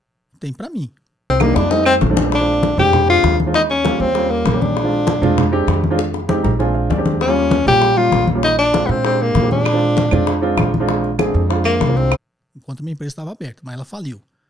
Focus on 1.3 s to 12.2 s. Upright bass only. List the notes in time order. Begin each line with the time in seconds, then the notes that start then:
Already playing: C2
1.56 F2
2.02 A#1
2.78 F2
3.23 D#2
4.00 D#2
4.45 A#1
5.22 F2
5.67 F2
6.44 A#1
6.90 D#2
7.66 A#1
8.12 A#1
8.89 A#2
9.35 A#2
10.12 F2
10.57 A#1
11.34 F2
11.80 C2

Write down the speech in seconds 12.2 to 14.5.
enquanto minha empresa estava aberta, mas ela faliu.